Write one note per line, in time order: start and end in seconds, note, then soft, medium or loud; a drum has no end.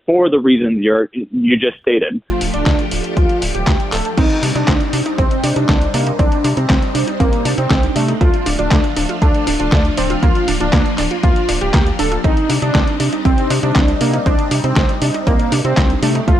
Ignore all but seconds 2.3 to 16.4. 2.30 4.14 F3 medium
2.30 4.14 A3 medium
2.30 4.14 D4 medium
2.30 2.41 F4 loud
2.30 4.16 G4 medium
2.41 2.50 D1 loud
2.41 open hi-hat loud
2.54 2.63 D1 medium
2.54 2.79 D4 loud
2.54 closed hi-hat soft
2.66 2.75 D2 medium
2.66 kick loud
2.66 snare loud
2.66 clap medium
2.66 closed hi-hat medium
2.79 closed hi-hat soft
2.91 3.01 D1 medium
2.91 open hi-hat loud
3.04 closed hi-hat soft
3.17 3.26 D2 loud
3.17 3.42 F4 loud
3.17 kick loud
3.17 closed hi-hat medium
3.29 closed hi-hat soft
3.42 3.51 D1 medium
3.42 open hi-hat loud
3.55 3.64 D1 loud
3.55 3.80 G4 medium
3.55 closed hi-hat soft
3.67 3.76 D2 medium
3.67 kick loud
3.67 snare loud
3.67 clap loud
3.67 closed hi-hat medium
3.80 closed hi-hat soft
3.92 4.01 D1 medium
3.92 4.09 A4 medium
3.92 clap medium
3.92 open hi-hat loud
4.05 closed hi-hat soft
4.17 4.27 C2 loud
4.17 8.17 G3 medium
4.17 4.24 C4 loud
4.17 8.17 C4 medium
4.17 16.24 D4 medium
4.17 4.43 D#4 loud
4.17 8.17 D#4 medium
4.17 kick loud
4.17 closed hi-hat medium
4.17 crash loud
4.30 closed hi-hat soft
4.43 4.52 C3 loud
4.43 4.55 D4 loud
4.43 open hi-hat loud
4.55 4.64 C3 medium
4.55 4.81 D4 medium
4.55 4.61 D#4 medium
4.55 closed hi-hat soft
4.68 4.77 C2 medium
4.68 4.74 C4 loud
4.68 kick loud
4.68 snare loud
4.68 clap medium
4.68 closed hi-hat medium
4.80 closed hi-hat soft
4.93 5.02 C3 medium
4.93 5.05 D4 loud
4.93 open hi-hat loud
5.06 5.12 D#4 medium
5.06 closed hi-hat soft
5.18 5.27 C2 medium
5.18 5.44 C4 loud
5.18 5.25 C4 loud
5.18 kick loud
5.18 closed hi-hat medium
5.31 closed hi-hat soft
5.44 5.53 C3 medium
5.44 5.56 D4 loud
5.44 open hi-hat loud
5.56 5.65 C3 medium
5.56 5.82 D4 medium
5.56 5.62 D#4 medium
5.56 closed hi-hat soft
5.69 5.87 C2 medium
5.69 5.75 C4 loud
5.69 kick loud
5.69 snare loud
5.69 clap medium
5.69 closed hi-hat medium
5.81 closed hi-hat soft
5.94 6.12 C3 medium
5.94 6.11 A#3 medium
5.94 6.06 D4 loud
5.94 open hi-hat loud
6.07 6.13 D#4 medium
6.07 closed hi-hat soft
6.19 6.28 C2 loud
6.19 6.25 C4 loud
6.19 6.45 D4 loud
6.19 kick loud
6.19 closed hi-hat medium
6.32 closed hi-hat soft
6.44 6.53 C3 loud
6.44 6.56 D4 loud
6.44 open hi-hat medium
6.57 6.66 C3 medium
6.57 6.83 C4 loud
6.57 6.63 D#4 medium
6.57 closed hi-hat soft
6.70 6.79 C2 medium
6.70 6.76 C4 loud
6.70 kick loud
6.70 snare loud
6.70 clap medium
6.70 closed hi-hat medium
6.82 closed hi-hat soft
6.95 7.04 C3 medium
6.95 7.07 D4 loud
6.95 open hi-hat loud
7.07 7.13 D#4 medium
7.07 closed hi-hat soft
7.20 7.29 C2 loud
7.20 7.46 A#3 loud
7.20 7.26 C4 loud
7.20 kick loud
7.20 closed hi-hat medium
7.33 closed hi-hat soft
7.45 7.54 C3 medium
7.45 7.57 D4 loud
7.45 open hi-hat loud
7.58 7.67 C3 medium
7.58 7.83 C4 medium
7.58 7.64 D#4 medium
7.58 closed hi-hat soft
7.70 7.89 C2 medium
7.70 7.77 C4 loud
7.70 kick loud
7.70 snare loud
7.70 clap medium
7.70 closed hi-hat medium
7.83 closed hi-hat soft
7.96 8.14 C3 medium
7.96 8.13 A3 medium
7.96 8.08 D4 loud
7.96 open hi-hat loud
8.08 8.14 D#4 medium
8.08 closed hi-hat soft
8.21 8.30 D2 loud
8.21 12.20 F3 medium
8.21 8.27 A3 loud
8.21 10.21 A3 medium
8.21 12.20 F4 medium
8.21 8.47 F4 loud
8.21 kick loud
8.21 closed hi-hat medium
8.34 closed hi-hat soft
8.46 8.55 D1 loud
8.46 8.58 D4 loud
8.46 open hi-hat loud
8.59 8.68 D1 medium
8.59 8.84 D4 loud
8.59 8.65 F4 medium
8.59 closed hi-hat soft
8.71 8.80 D2 medium
8.71 8.77 A3 loud
8.71 kick loud
8.71 snare loud
8.71 clap medium
8.71 closed hi-hat medium
8.84 closed hi-hat soft
8.96 9.06 D1 medium
8.96 9.09 D4 loud
8.96 open hi-hat loud
9.09 9.15 F4 medium
9.09 closed hi-hat soft
9.22 9.31 D2 loud
9.22 9.28 A3 loud
9.22 9.47 D4 loud
9.22 kick loud
9.22 closed hi-hat medium
9.34 closed hi-hat soft
9.47 9.56 D1 medium
9.47 9.59 D4 loud
9.47 open hi-hat loud
9.60 9.69 D1 medium
9.60 9.85 D4 medium
9.60 9.66 F4 medium
9.60 closed hi-hat soft
9.72 9.90 D2 medium
9.72 9.78 A3 loud
9.72 kick loud
9.72 snare loud
9.72 clap medium
9.72 closed hi-hat medium
9.85 closed hi-hat soft
9.97 10.15 D1 medium
9.97 10.14 C4 loud
9.97 10.09 D4 loud
9.97 open hi-hat loud
10.10 10.16 F4 medium
10.10 closed hi-hat soft
10.23 10.32 D2 loud
10.23 12.22 A#3 medium
10.23 10.29 A#3 loud
10.23 10.48 F4 loud
10.23 kick loud
10.23 closed hi-hat medium
10.35 closed hi-hat soft
10.48 10.57 D1 loud
10.48 10.60 D4 loud
10.48 open hi-hat loud
10.60 10.69 D1 medium
10.60 10.86 D4 loud
10.60 10.67 F4 medium
10.60 closed hi-hat soft
10.73 10.82 D2 medium
10.73 10.79 A#3 loud
10.73 kick loud
10.73 snare loud
10.73 clap medium
10.73 closed hi-hat medium
10.86 closed hi-hat soft
10.98 11.07 D1 medium
10.98 11.10 D4 loud
10.98 clap medium
10.98 open hi-hat loud
11.11 11.17 F4 medium
11.11 closed hi-hat soft
11.23 11.33 D2 loud
11.23 11.29 A#3 loud
11.23 11.49 F4 loud
11.23 kick loud
11.23 closed hi-hat medium
11.36 closed hi-hat soft
11.49 11.58 D1 medium
11.49 11.61 D4 loud
11.49 open hi-hat loud
11.61 11.70 D1 medium
11.61 11.67 F4 medium
11.61 11.87 G4 medium
11.61 closed hi-hat soft
11.74 11.92 D2 medium
11.74 11.80 A#3 loud
11.74 kick loud
11.74 snare loud
11.74 clap medium
11.74 closed hi-hat medium
11.86 closed hi-hat soft
11.99 12.17 D1 medium
11.99 12.11 D4 loud
11.99 12.16 A4 loud
11.99 open hi-hat loud
12.12 12.18 F4 medium
12.12 closed hi-hat soft
12.24 12.33 C2 loud
12.24 16.24 G3 medium
12.24 12.30 C4 loud
12.24 16.24 C4 medium
12.24 16.24 D#4 medium
12.24 12.50 D#4 loud
12.24 kick loud
12.24 closed hi-hat medium
12.37 closed hi-hat soft
12.49 12.59 C3 medium
12.49 12.61 D4 loud
12.49 open hi-hat loud
12.62 12.71 C3 medium
12.62 12.88 D4 loud
12.62 12.68 D#4 medium
12.62 closed hi-hat soft
12.75 12.84 C2 medium
12.75 12.81 C4 loud
12.75 kick loud
12.75 snare loud
12.75 clap medium
12.75 closed hi-hat medium
12.87 closed hi-hat soft
13.00 13.09 C3 medium
13.00 13.12 D4 loud
13.00 open hi-hat loud
13.13 13.19 D#4 medium
13.13 closed hi-hat soft
13.25 13.34 C2 loud
13.25 13.31 C4 loud
13.25 13.51 C4 loud
13.25 kick loud
13.25 closed hi-hat medium
13.38 closed hi-hat soft
13.50 13.59 C3 medium
13.50 13.62 D4 loud
13.50 open hi-hat loud
13.63 13.72 C3 medium
13.63 13.89 D4 medium
13.63 13.69 D#4 medium
13.63 closed hi-hat soft
13.76 13.94 C2 medium
13.76 13.82 C4 loud
13.76 kick loud
13.76 snare loud
13.76 clap medium
13.76 closed hi-hat medium
13.88 closed hi-hat soft
14.01 14.19 C3 medium
14.01 14.18 A#3 medium
14.01 14.13 D4 loud
14.01 open hi-hat loud
14.13 14.19 D#4 medium
14.13 closed hi-hat soft
14.26 14.35 C2 loud
14.26 14.32 C4 loud
14.26 14.52 D4 loud
14.26 kick loud
14.26 closed hi-hat medium
14.39 closed hi-hat soft
14.51 14.60 C3 loud
14.51 14.63 D4 loud
14.51 open hi-hat loud
14.64 14.73 C3 medium
14.64 14.89 C4 loud
14.64 14.70 D#4 medium
14.64 closed hi-hat soft
14.76 14.85 C2 medium
14.76 14.83 C4 loud
14.76 kick loud
14.76 snare loud
14.76 clap medium
14.76 closed hi-hat medium
14.89 closed hi-hat soft
15.02 15.11 C3 medium
15.02 15.14 D4 loud
15.02 open hi-hat loud
15.14 15.20 D#4 medium
15.14 closed hi-hat soft
15.27 15.36 C2 loud
15.27 15.52 A#3 loud
15.27 15.33 C4 loud
15.27 kick loud
15.27 closed hi-hat medium
15.39 closed hi-hat soft
15.52 15.61 C3 medium
15.52 15.64 D4 loud
15.52 open hi-hat loud
15.65 15.74 C3 medium
15.65 15.90 C4 loud
15.65 15.71 D#4 medium
15.65 closed hi-hat soft
15.77 15.95 C2 medium
15.77 15.83 C4 loud
15.77 kick loud
15.77 snare loud
15.77 clap medium
15.77 closed hi-hat medium
15.90 closed hi-hat soft
16.02 16.20 C3 medium
16.02 16.20 A3 loud
16.02 16.15 D4 loud
16.02 open hi-hat loud
16.15 16.21 D#4 medium
16.15 closed hi-hat soft
16.28 16.37 D2 loud
16.28 16.40 D3 medium
16.28 16.40 F3 medium
16.28 16.34 A3 loud
16.28 16.40 A3 medium
16.28 16.40 F4 medium
16.28 16.40 F4 loud
16.28 kick loud
16.28 closed hi-hat medium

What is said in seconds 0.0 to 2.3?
for the reasons you're, you just stated.